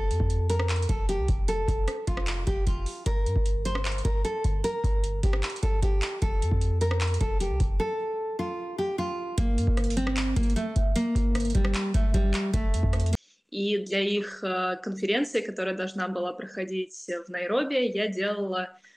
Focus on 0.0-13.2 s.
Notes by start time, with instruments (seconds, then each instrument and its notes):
Already playing: 808-style bass F1, nylon-string guitar A4
0.10 808-style bass F2, closed hi-hat
0.20 808-style bass F2, kick
0.30 closed hi-hat
0.50 nylon-string guitar A#4, closed hi-hat
0.59 cross-stick
0.69 clap, closed hi-hat
0.76 closed hi-hat
0.82 closed hi-hat
0.89 808-style bass F1, nylon-string guitar A4, kick, closed hi-hat
1.09 nylon-string guitar G4, closed hi-hat
1.19 808-style bass C2
1.28 808-style bass F1, kick, closed hi-hat
1.48 nylon-string guitar A4, closed hi-hat
1.68 808-style bass F1, kick, closed hi-hat
1.88 cross-stick, closed hi-hat
2.07 808-style bass F1, nylon-string guitar F4, kick, closed hi-hat
2.17 cross-stick
2.27 clap, closed hi-hat
2.47 808-style bass F1, nylon-string guitar G4, kick, closed hi-hat
2.67 808-style bass F1, nylon-string guitar F4, kick, closed hi-hat
2.86 open hi-hat
3.06 808-style bass G1, nylon-string guitar A#4, kick, closed hi-hat
3.26 808-style bass G2, closed hi-hat
3.36 808-style bass G1, kick
3.46 closed hi-hat
3.65 nylon-string guitar C5, closed hi-hat
3.75 cross-stick
3.85 clap, closed hi-hat
3.92 closed hi-hat
3.98 closed hi-hat
4.05 808-style bass G1, nylon-string guitar A#4, kick, closed hi-hat
4.25 nylon-string guitar A4, closed hi-hat
4.44 808-style bass G1, kick, closed hi-hat
4.64 nylon-string guitar A#4, closed hi-hat
4.84 808-style bass G1, kick, closed hi-hat
5.04 closed hi-hat
5.23 808-style bass G1, nylon-string guitar G4, kick, closed hi-hat
5.33 cross-stick
5.43 clap, closed hi-hat
5.50 closed hi-hat
5.56 closed hi-hat
5.63 808-style bass G1, nylon-string guitar A4, kick, closed hi-hat
5.82 808-style bass G1, nylon-string guitar G4, kick, closed hi-hat
6.02 clap, closed hi-hat
6.22 808-style bass F1, nylon-string guitar A4, kick, closed hi-hat
6.42 808-style bass F2, closed hi-hat
6.51 808-style bass F2, kick
6.61 closed hi-hat
6.81 nylon-string guitar A#4, closed hi-hat
6.91 cross-stick
7.01 clap, closed hi-hat
7.07 closed hi-hat
7.14 closed hi-hat
7.21 808-style bass F1, nylon-string guitar A4, kick, closed hi-hat
7.40 nylon-string guitar G4, closed hi-hat
7.50 808-style bass C2
7.60 808-style bass F1, kick, closed hi-hat
7.80 nylon-string guitar A4
8.39 nylon-string guitar F4
8.78 nylon-string guitar G4
8.98 nylon-string guitar F4
9.38 808-style bass G1, nylon-string guitar A#3, kick, closed hi-hat
9.57 808-style bass G2, closed hi-hat
9.67 808-style bass G1, kick
9.77 cross-stick, closed hi-hat
9.84 closed hi-hat
9.90 closed hi-hat
9.97 nylon-string guitar C4, closed hi-hat
10.07 cross-stick
10.16 clap, closed hi-hat
10.36 808-style bass G1, nylon-string guitar A#3, kick, closed hi-hat
10.43 closed hi-hat
10.50 closed hi-hat
10.56 nylon-string guitar A3, closed hi-hat
10.76 808-style bass G1, kick, closed hi-hat
10.96 nylon-string guitar A#3, closed hi-hat
11.15 808-style bass G1, kick, closed hi-hat
11.35 cross-stick, closed hi-hat
11.40 closed hi-hat
11.45 closed hi-hat
11.50 closed hi-hat
11.55 808-style bass G1, nylon-string guitar G3, kick, closed hi-hat
11.65 cross-stick
11.74 clap, closed hi-hat
11.94 808-style bass G1, nylon-string guitar A3, kick, closed hi-hat
12.14 808-style bass G1, nylon-string guitar G3, kick, closed hi-hat
12.34 clap, closed hi-hat
12.53 808-style bass F1, nylon-string guitar A3, kick, closed hi-hat
12.73 808-style bass F2, closed hi-hat
12.83 808-style bass F2, kick
12.93 cross-stick, closed hi-hat
13.00 closed hi-hat
13.06 closed hi-hat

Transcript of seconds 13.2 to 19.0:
И для их а, конференции, которая должна была проходить в Найроби, я делала